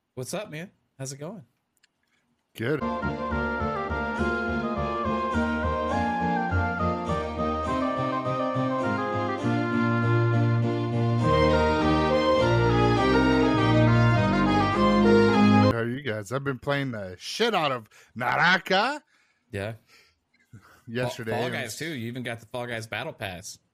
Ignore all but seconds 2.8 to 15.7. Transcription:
Already playing: D2 A#3 D4 F4 C5 F5
3.02 D2 A#3 D4 A#4 F5
3.19 C5
3.31 D2 A#3 D4 A#4 F5
3.60 D2 A#3 D4 A4 F5
3.76 G4
3.89 D2 A#3 D4 A#4 F5
4.15 A#3 F4 G#4
4.19 D2 A#3 F4 F5 G#5
4.47 D2 A#3 F4 G#5
4.63 D#5
4.76 D2 A#3 F4 D5 G#5
5.05 D2 A#3 F4 C5 G#5
5.31 A#3 D#4 G4 A#4 G5
5.35 D#2 A#3 D#4
5.63 D#2 A#3 D#4 C5 G5
5.88 A#3 D4 F4
5.92 F2 A#3 D4 F5 G#5
6.21 F2 A#3 D4 F5
6.37 G5
6.50 F2 A#3 D4 F5
6.79 F2 A#3 D4 D#5 F5
7.05 A#3 D#4 G4 D5 G5
7.09 D#2 A#3 D#4
7.38 D#2 A#3 D#4 D#5 G5
7.63 C3 C4 D#4 G4
7.67 C3 C4 D#4 C5 G5
7.82 D5
7.96 C3 C4 D#4 G5
8.12 C5
8.25 C3 C4 D#4 D#5 G5
8.39 D5
8.54 C3 C4 D#4 G5
8.70 C5
8.79 C4 F4
8.83 G#2 C4 F4 A#4 F5
8.97 G#4
9.13 G#2 C4 F4 F5
9.28 G4
9.38 D4 F4
9.42 A#2 D4 F4 F5
9.72 A#2 D4 F4 F5
10.03 A#2 D4 F4 F5
10.33 A#2 D4 F4 F5
10.62 A#2 D4 F4 F5
10.92 A#2 D4 F4 F5
11.18 A#3 D#4 G4
11.22 D#2 D#3 D#4 C5 C6
11.52 A#4 A#5
11.82 D#2 G4 G5
12.11 C5 C6
12.36 A#3 D4 F4
12.40 A#1 A#2 D4 A#4 A#5
12.70 G#4 G#5
12.97 C2 C3 D#4 G4 G5
13.13 A#4 A#5
13.43 G#4 G#5
13.57 A#1 A#2 G4 G5
13.72 D#4 D#5
13.87 F4 F5
14.16 G1 G2 D#4 D#5
14.32 F4 F5
14.46 G#4 G#5
14.60 G4 G5
14.72 G#1 G#2 D#4 F4 C5 C6
14.76 C5
15.05 A#4 A#5
15.33 G#2 G#3 C4 G#4 G#5
15.62 C5 C6

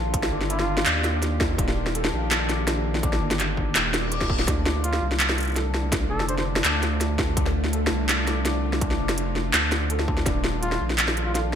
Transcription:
Already playing: A#1 D#3 A#3 D4 F4 G4 A4
0.14 kick, closed hi-hat
0.23 snare
0.32 G1 D5
0.41 snare
0.50 D4 F4, closed hi-hat
0.59 snare
0.77 snare
0.86 D#2 D4, clap, closed hi-hat
1.04 snare, closed hi-hat
1.22 snare, closed hi-hat
1.40 kick, snare
1.58 D#1, kick, closed hi-hat
1.68 snare
1.86 snare
1.95 A4, closed hi-hat
2.04 snare
2.13 A#1
2.31 clap, snare, closed hi-hat
2.49 D5, snare, closed hi-hat
2.67 D4, snare, closed hi-hat
2.95 snare
3.03 D4, kick, closed hi-hat
3.13 snare
3.21 G1
3.31 snare, closed hi-hat
3.40 clap, closed hi-hat
3.57 kick
3.76 D#1, clap, snare, closed hi-hat, reverse cymbal
3.94 snare, closed hi-hat
4.12 D5, closed hi-hat
4.21 kick, snare
4.30 kick
4.39 snare
4.48 D2 D3 A3 D4 F4, kick, snare, closed hi-hat
4.66 snare
4.84 F4, closed hi-hat
4.93 snare
5.02 C2
5.11 snare
5.20 clap, closed hi-hat
5.29 snare
5.38 closed hi-hat
5.40 closed hi-hat
5.43 closed hi-hat
5.45 closed hi-hat
5.50 closed hi-hat
5.52 closed hi-hat
5.54 A4, snare, closed hi-hat
5.56 closed hi-hat
5.74 snare
5.92 kick, snare, closed hi-hat
6.10 F1 A4 D5
6.20 snare
6.28 D4 C5, closed hi-hat
6.38 C5, snare
6.56 snare
6.64 D2 D4, clap, closed hi-hat
6.83 snare, closed hi-hat
7.01 snare, closed hi-hat
7.19 kick, snare
7.37 D2 C4, kick, closed hi-hat
7.46 snare
7.64 snare
7.73 A4, closed hi-hat
7.87 snare
7.91 C2
8.09 clap, snare, closed hi-hat
8.27 D5, snare, closed hi-hat
8.45 D4, snare, closed hi-hat
8.73 snare
8.81 D4, kick, closed hi-hat
8.91 snare
9.00 F1
9.09 snare, closed hi-hat
9.18 closed hi-hat
9.36 snare
9.54 D2, clap, snare, closed hi-hat
9.72 snare, closed hi-hat
9.90 A4, closed hi-hat
9.99 snare
10.08 kick
10.17 snare
10.26 D#1 D#3 A#3 D4 G4, kick, snare, closed hi-hat
10.44 snare
10.62 F4, closed hi-hat
10.72 snare
10.81 A#1
10.90 snare
10.98 clap, closed hi-hat
11.08 snare
11.17 closed hi-hat
11.26 F4
11.35 F4 A4, snare, closed hi-hat

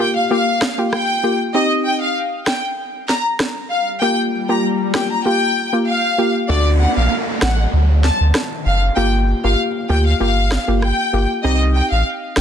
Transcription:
Already playing: downlifter
0.00 A#3 F4 G4 G5
0.16 F5
0.31 A#3 F4 G4 F5
0.61 cross-stick, snare
0.78 A#3 F4 G4
0.93 G5, cross-stick
1.23 A#3 F4 G4
1.54 C4 D#4 G4 D#5, swell
1.85 G5
2.02 F5
2.47 G5, cross-stick, snare
3.09 A#5, snare
3.39 cross-stick, snare
3.71 F5
4.02 A#3 F4 G4 G5
4.49 A#3 F4 G4 A#5
4.94 A#3 F4 G4 G5, cross-stick, snare
5.11 A#5
5.25 A#3 F4 G4 G5
5.73 A#3 F4 G4
5.87 F5
6.18 A#3 F4 G4
6.49 D2 A3 D4 F#4 D5, downlifter
6.80 F#5
6.97 A#1 F5
7.41 A1 F#5, cross-stick, snare
7.73 D2
8.04 A5, snare
8.20 D2
8.34 cross-stick, snare
8.66 F#1 F5
8.96 G1 A#3 F4 G4 G5
9.44 G1 A#3 F4 G4 F5
9.89 D2 A#3 F4 G4 G5
10.06 F5
10.20 G1 A#3 F4 G4 F5
10.51 cross-stick, snare
10.68 G1 A#3 F4 G4
10.82 G5, cross-stick
11.13 G1 A#3 F4 G4
11.44 C2 C4 D#4 G4 D#5
11.75 G5
11.91 A1 F5
12.36 G1 G5, cross-stick, snare

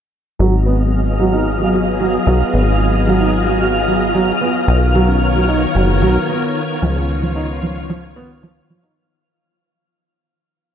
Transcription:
0.39 G#1 F#3 B3 F4 G#4 D#5 F5
0.66 B3
1.20 F#3
1.33 D#4
1.60 F#3
1.73 F#4
2.00 F#3
2.27 B1 F#3
2.54 G#1 B3
3.07 F#3
3.21 D#4
3.47 F#3
3.61 F#4
3.88 F#3
4.14 F#3
4.41 B3
4.68 B1 D#3 B3 A#4 C#5
4.95 F#3
5.08 C#4
5.35 F#3
5.48 D#4
5.75 F#1 F#3
6.02 B1 F#3
6.29 B3
6.82 C#2 F3 F4
6.96 C#4
7.22 F3
7.36 D#4
7.63 F3
7.89 F3
8.16 B3
8.43 F3
8.70 F3
8.83 D#4

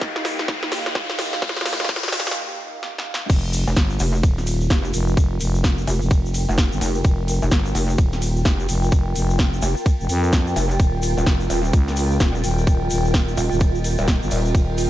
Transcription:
Already playing: A#3 D#4 F4 G4 A#4 D#5 F5 G5, riser
0.01 kick, snare
0.16 snare
0.25 snare, open hi-hat
0.39 snare
0.48 kick, snare
0.63 snare
0.72 snare, open hi-hat
0.86 snare
0.95 kick, snare
1.10 snare
1.19 snare, open hi-hat
1.33 snare
1.42 kick, snare
1.49 snare
1.57 snare
1.61 snare
1.66 snare, open hi-hat
1.73 snare
1.80 snare
1.85 snare
1.89 kick, snare
1.96 snare
2.03 snare
2.08 snare
2.12 snare, open hi-hat
2.20 snare
2.27 snare
2.31 snare
2.83 snare
2.98 snare
3.14 snare
3.30 F1 C4 F4 G4 F5, kick, crash, ride, shaker
3.40 A#4
3.53 open hi-hat, ride, shaker
3.67 F1, shaker
3.76 G1, kick, snare, ride, shaker
3.90 shaker
3.99 F1, open hi-hat, ride, shaker
4.15 shaker
4.23 D#1, kick, ride, shaker
4.38 snare, shaker
4.46 open hi-hat, ride, shaker
4.61 shaker
4.70 F1, kick, snare, ride, shaker
4.84 shaker
4.94 F1, open hi-hat, ride, shaker
5.05 G5, shaker
5.17 F1, kick, ride, shaker
5.40 F1, open hi-hat, ride, shaker
5.55 shaker
5.64 kick, snare, ride, shaker
5.78 shaker
5.87 F1, open hi-hat, ride, shaker
6.02 F1, shaker
6.11 kick, ride, shaker
6.26 shaker
6.34 open hi-hat, ride, shaker
6.49 F1, shaker
6.58 kick, snare, ride, shaker
6.72 G1, shaker
6.81 F1, open hi-hat, ride, shaker
6.94 shaker
7.04 F1, kick, ride, shaker
7.28 open hi-hat, ride, shaker
7.42 F1, shaker
7.51 G1, kick, snare, ride, shaker
7.66 shaker
7.75 F1, open hi-hat, ride, shaker
7.89 shaker
7.98 D#1, kick, ride, shaker
8.13 snare, shaker
8.22 open hi-hat, ride, shaker
8.36 shaker
8.45 F1, kick, snare, ride, shaker
8.60 shaker
8.69 F1, open hi-hat, ride, shaker
8.83 shaker
8.92 F1, kick, ride, shaker
9.15 F1, open hi-hat, ride, shaker
9.30 shaker
9.39 kick, snare, ride, shaker
9.54 shaker
9.62 F1, open hi-hat, ride, shaker
9.77 shaker
9.86 kick, ride, shaker
10.00 F1, shaker
10.09 F2, open hi-hat, ride, shaker
10.23 shaker
10.32 kick, snare, ride, shaker
10.47 shaker
10.56 F1, open hi-hat, ride, shaker
10.71 shaker
10.80 D#1 G4 A#4, kick, ride, shaker
11.02 open hi-hat, ride, shaker
11.17 D#1, shaker
11.26 F1, kick, snare, ride, shaker
11.40 shaker
11.50 D#1, open hi-hat, ride, shaker
11.65 shaker
11.73 C#2, kick, ride, shaker
11.88 snare, shaker
11.96 open hi-hat, ride, shaker
12.08 D#5, shaker
12.20 D#1, kick, snare, ride, shaker
12.35 shaker
12.44 D#1, open hi-hat, ride, shaker
12.58 shaker
12.67 D#1, kick, ride, shaker
12.90 D#1, open hi-hat, ride, shaker
13.05 shaker
13.14 kick, snare, ride, shaker
13.28 shaker
13.37 D#1, open hi-hat, ride, shaker
13.52 D#1, shaker
13.60 kick, ride, shaker
13.75 shaker
13.84 open hi-hat, ride, shaker
13.98 D#1, shaker
14.08 kick, snare, ride, shaker
14.22 G1, shaker
14.31 D#1, open hi-hat, ride, shaker
14.45 shaker
14.55 D#1, kick, ride, shaker
14.78 open hi-hat, ride, shaker

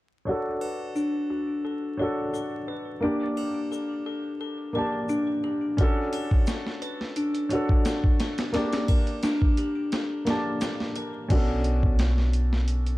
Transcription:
0.25 D4 F#4 A4 C#5
0.31 A4
0.61 B4, triangle
0.96 D4, shaker
1.30 F#4
1.65 A4
1.97 D4 F#4 A4 C#5
2.03 A4
2.34 A4, shaker
2.68 B4
3.01 A#3 D4 G4
3.37 G4, triangle
3.71 A4, shaker
4.06 A4
4.41 A4
4.73 A#3 D4 G4 A#4
4.78 A5
5.09 D4, shaker
5.44 G4
5.77 C#4 D4 F#4 A4, kick, closed hi-hat
5.82 A4
6.13 A4, closed hi-hat, triangle
6.31 kick
6.47 A4, snare, closed hi-hat, shaker
6.67 snare
6.82 B4, closed hi-hat
7.01 snare
7.16 D4, closed hi-hat
7.35 closed hi-hat
7.49 D4 F#4 C#5, closed hi-hat
7.55 A4
7.69 kick
7.85 A4, snare, closed hi-hat, shaker
8.04 kick
8.20 A4, snare, closed hi-hat
8.38 snare, closed hi-hat
8.53 A#3 D4 G4 A4, snare, closed hi-hat
8.73 snare, closed hi-hat
8.88 A#4, kick, closed hi-hat, triangle
9.07 closed hi-hat
9.23 D4, snare, closed hi-hat, shaker
9.42 kick
9.57 G4, closed hi-hat
9.92 A4, snare, closed hi-hat
10.25 A#3 D4 G4 A4, snare, closed hi-hat
10.30 A5
10.61 A4, snare, closed hi-hat, shaker
10.80 snare
10.95 A#4, closed hi-hat
11.28 B1 C#4 D4 F#4, kick, closed hi-hat, crash
11.34 A4
11.64 closed hi-hat
11.83 kick
11.99 snare, closed hi-hat
12.18 snare
12.33 closed hi-hat
12.53 snare
12.68 closed hi-hat
12.86 closed hi-hat

